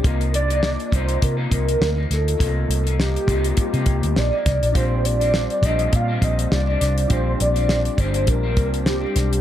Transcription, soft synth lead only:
X:1
M:4/4
L:1/8
Q:"Swing 16ths" 1/4=102
K:Bb
V:1 name="Soft synth lead"
B d2 c B B2 A- | A2 G2 G2 d d | c d2 e f e d2 | c d2 c B2 G2 |]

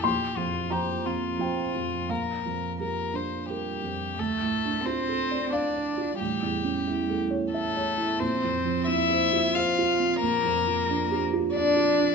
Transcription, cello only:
X:1
M:3/4
L:1/8
Q:1/4=90
K:Dm
V:1 name="Cello" clef=bass
F, F, F, F, F, F, | G, G, G, G, G,2 | A,2 C2 D2 | G,3 z A,2 |
C2 E2 F2 | B,3 z D2 |]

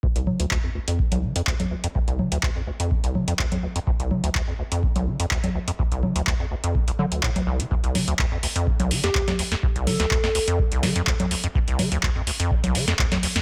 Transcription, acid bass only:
X:1
M:4/4
L:1/16
Q:1/4=125
K:Dm
V:1 name="Acid bass" clef=bass
D,, C,, D, D,, D,, F,, D,, F,, E,, C,, D, F,, D,, F,, D,, F,, | D,, C,, D, D,, D,, F,, D,, F,, E,, C,, D, F,, D,, F,, D,, F,, | D,, C,, D, D,, D,, F,, D,, F,, E,, C,, D, F,, D,, F,, D,, F,, | D,, C,, D, D,, D,, F,, D,, F,, E,, C,, D, D,, A,, D,, C,, D, |
D,, C,, D, D,, D,, F,, D,, F,, E,, C,, D, F,, D,, F,, D,, F,, | D,, C,, D, D,, D,, F,, D,, F,, E,, C,, D, F,, D,, F,, D,, F,, | D,, C,, D, D,, D,, F,, D,, F,, E,, C,, D, F,, D,, F,, D,, F,, |]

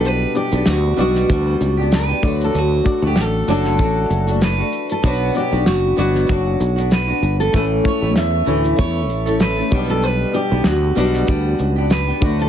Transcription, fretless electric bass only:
X:1
M:4/4
L:1/16
Q:"Swing 16ths" 1/4=96
K:Glyd
V:1 name="Fretless electric bass" clef=bass
B,,,2 z B,,, D,,2 B,,,2 D,,2 C,,4 D,,2 | D,,2 z D,, A,,,2 F,,,2 A,,,2 F,,,4 z2 | B,,,2 z B,,, F,,,2 G,,,2 F,,,2 B,,,4 G,,,2 | A,,,2 z A,,, E,,2 D,,2 E,,2 A,,,4 B,,,2- |
B,,,2 z B,,, D,,2 B,,,2 D,,2 C,,4 D,,2 |]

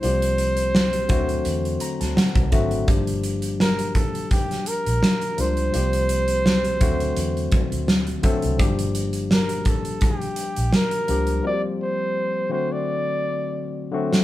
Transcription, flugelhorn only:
X:1
M:4/4
L:1/16
Q:"Swing 16ths" 1/4=84
K:Dm
V:1 name="Flugelhorn"
c12- c2 z2 | z4 B2 A2 G2 B4 c2- | c12- c2 z2 | z4 B2 A2 G4 B4 |
d2 c4 c d6- d z2 |]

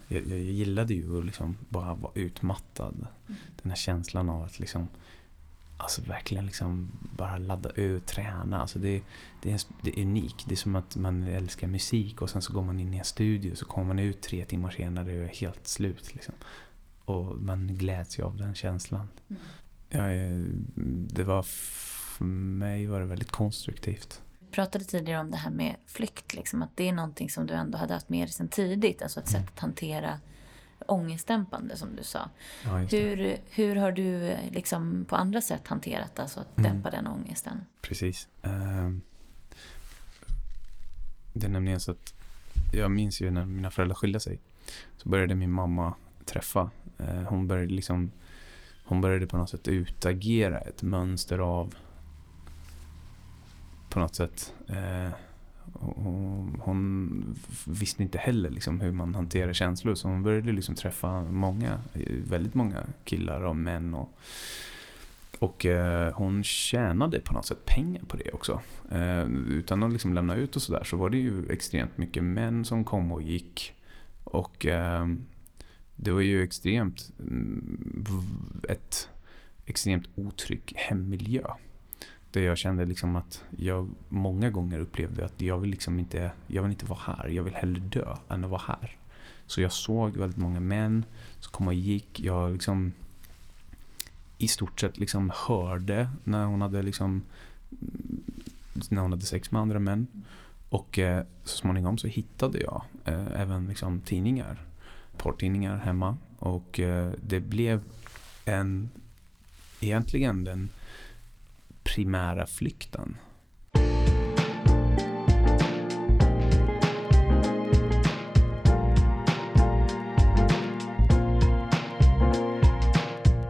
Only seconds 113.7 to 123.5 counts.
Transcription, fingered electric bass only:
X:1
M:4/4
L:1/16
Q:"Swing 16ths" 1/4=98
K:Bb
V:1 name="Fingered electric bass" clef=bass
B,,,3 z3 B,,,2 z2 A,,,2 z3 A,,, | B,,,3 z3 C,,2 z2 B,,,2 z2 B,,, z | B,,,3 z3 B,,,2 z2 G,,,2 z3 A,,, | B,,,3 z3 C,,2 z2 B,,,2 z2 B,,, z |]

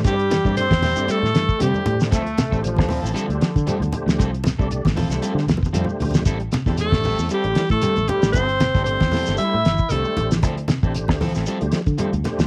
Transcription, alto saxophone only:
X:1
M:4/4
L:1/16
Q:"Swing 16ths" 1/4=116
K:Aphr
V:1 name="Alto saxophone"
G4 c4 A4 G3 z | z16 | z16 | z4 A4 G3 A3 G2 |
c4 c4 e4 A3 z | z16 |]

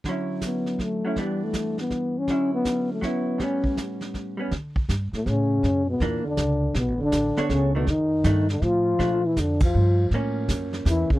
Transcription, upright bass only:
X:1
M:3/4
L:1/8
Q:"Swing" 1/4=161
K:Amix
V:1 name="Upright bass" clef=bass
z6 | z6 | z6 | z6 |
D,2 G,, z A,,2 | F,,2 E,,2 C,,2 | (3B,,, A,,, F,,, A,,, z C,,2 | =F,,2 G,,2 A,,2 |
_B,,2 =F,,2 G,,2 | A,,2 F,,2 E,, z |]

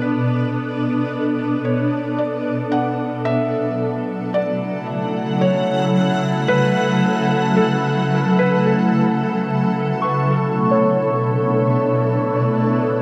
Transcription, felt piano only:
X:1
M:3/4
L:1/16
Q:1/4=55
K:Bdor
V:1 name="Felt piano"
B6 c2 d2 f2 | e4 d4 c4 | B4 A3 B A3 z | z12 |]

